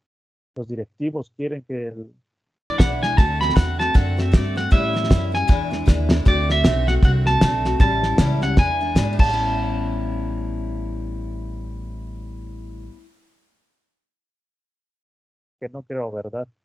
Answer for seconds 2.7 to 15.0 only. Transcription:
2.78 B1 E3 G#3 D4 E4 F#5, kick, snare, hi-hat pedal
3.02 E3 G#3 D4 E4 G#5, snare
3.17 D2 D3 A3 C4 F#4 A5, kick, snare
3.41 A3 C4 F#4 B5, snare
3.50 snare
3.55 E2 D3 A3 C4 F#4 F#5, kick, snare, hi-hat pedal
3.79 A3 C4 F#4 A5, snare
3.94 F#2 D3 A3 C4 F#4 F#5, kick, snare
4.17 A3 C4 F#4 E5, snare
4.32 G2 D3 A3 C4 F#4 D5, kick, snare, hi-hat pedal
4.56 A3 C4 F#4 F#5, snare
4.71 A2 E3 G3 C#4 E4 E5, kick, snare
4.93 G3 C#4 E4, snare
5.04 snare
5.09 F#2 E3 G3 C#4 E4, kick, snare, hi-hat pedal
5.32 G3 C#4 E4 G#5, snare
5.48 E2 B2 E3 G#3 D4 E4, kick, snare
5.71 E3 G#3 D4 E4, snare
5.86 D#2 E3 G#3 D4 E4, kick, snare, hi-hat pedal
6.10 E3 G#3 D4 E4, snare
6.25 D2 D3 A3 C4 F#4 D5, kick, snare
6.49 A3 C4 F#4 E5, snare
6.64 B1 D3 A3 C4 F#4, snare, hi-hat pedal
6.87 A3 C4 F#4 F#5, snare
7.03 C2 D3 A3 C4 F#4 F#5, kick, snare
7.26 A3 C4 F#4 A5, snare
7.41 B1 D3 A3 C4 F#4, snare, hi-hat pedal
7.65 A3 C4 F#4, snare
7.80 A1 A2 E3 G3 C#4 E4 A5, kick, snare
8.03 G3 C#4 E4, snare
8.18 C#2 A2 E3 G3 C#4 E4, snare, hi-hat pedal
8.41 G3 C#4 E4 F#5, snare
8.57 E2 E3 G#3 D4 E4 G#5, kick, snare
8.81 E3 G#3 D4 E4
8.95 E2 G#2 B2 E3 G#3 D4 E4, snare, hi-hat pedal
9.13 A2
9.19 A1 G3 A5, kick, crash
9.24 B3
9.29 C#4
9.34 E4

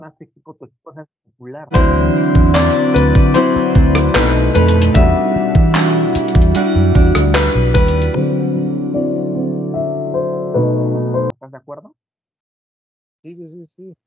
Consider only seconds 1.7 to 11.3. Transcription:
Already playing: G3 D4 E4 F#4 F#5
1.74 D2 D3 F#3 C4 E4 C5 D5, kick, closed hi-hat
2.35 E2, kick
2.54 F#3 C4 E4 D5, clap, closed hi-hat
2.94 D2 B4, closed hi-hat
3.15 D3, kick
3.34 F#3 C4 E4 C5, closed hi-hat
3.56 muted fingered electric bass stroke
3.75 D2 C4, kick
3.95 cross-stick
4.14 B1 B2 A3 C4 D#4 B4, clap
4.54 F2 A3 B4, closed hi-hat
4.68 closed hi-hat
4.82 closed hi-hat
4.94 E2 G3 D4 E4 F#4 D5 E5, kick, closed hi-hat
5.35 muted fingered electric bass stroke
5.55 E3, kick
5.75 G3 D4 F#4, clap, closed hi-hat
6.15 muted fingered electric bass stroke, closed hi-hat
6.28 closed hi-hat
6.35 E2, kick
6.42 closed hi-hat
6.55 G3 D4 F#4, closed hi-hat
6.75 F#2
6.95 E2 D4, kick
7.15 D2, cross-stick
7.34 B4, clap
7.55 B1
7.74 D#2 G3 B4, kick, closed hi-hat
7.88 closed hi-hat
8.02 closed hi-hat
8.14 D3 F#3 C4 C5
8.55 F#3
8.94 F#3 C4 E4 D5
9.35 C4
9.74 F#3 E5
10.14 C5
10.54 B2 A3 D#4 B4
10.95 D#4
11.14 C5

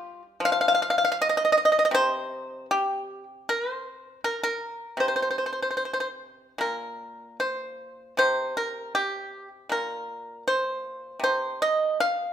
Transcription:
Already playing: G3 F4
0.40 F3
0.45 F5
0.52 F5
0.61 F5
0.68 F5
0.75 F5
0.82 F5
0.90 F5
0.98 F5
1.05 F5
1.12 F5
1.22 D#5
1.29 D#5
1.37 D#5
1.45 D#5
1.52 D#5
1.58 D#5
1.65 D#5
1.72 D#5
1.79 D#5
1.85 D#5
1.91 C3 C5
2.71 G4
3.49 A#4
3.70 C5
4.24 A#4
4.43 A#4
4.97 C3 C5
5.08 C5
5.16 C5
5.22 C5
5.31 C5
5.38 C5
5.46 C5
5.53 C5
5.62 C5
5.71 C5
5.77 C5
5.85 C5
5.93 C5
6.00 C5
6.58 A#2 A#4
7.40 C5
8.17 C3 C5
8.57 A#4
8.95 G4
9.69 A#2 A#4
10.48 C5
11.20 C3
11.24 C5
11.62 D#5
12.00 F5

